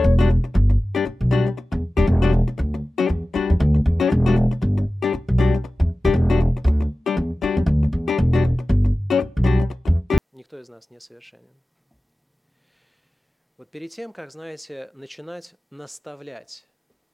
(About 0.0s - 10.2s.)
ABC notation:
X:1
M:4/4
L:1/16
Q:"Swing 16ths" 1/4=118
K:Em
V:1 name="Hollow-body jazz guitar"
^c [G,DF]2 z4 [G,DG]2 z [G,DF] z4 [G,DG]- | [G,DG] [G,DF]2 z4 [G,DG]2 z [G,DF] z4 [G,DG]- | [G,DG] [G,DF]2 z4 [G,DG]2 z [G,DF] z4 [G,DG]- | [G,DG] [G,DF]2 z4 [G,DG]2 z [G,DF] z4 [G,DG]- |
[G,DG] [G,DF]2 z4 [G,DG]2 z [G,DF] z4 [G,DG] |]
V:2 name="Upright bass" clef=bass
E,,,3 z G,,,2 z3 B,,,2 z2 E,, z ^D,,, | E,,,3 z D,,2 z2 E,, z2 E,, D,,2 E,, z | E,,,3 z G,,,2 z3 B,,,2 z2 E,, z ^D,,, | E,,,3 z D,,2 z2 E,, z2 E,, D,,2 E,, z |
E,,,3 z G,,,2 z3 B,,,2 z2 E,, z ^D,,, |]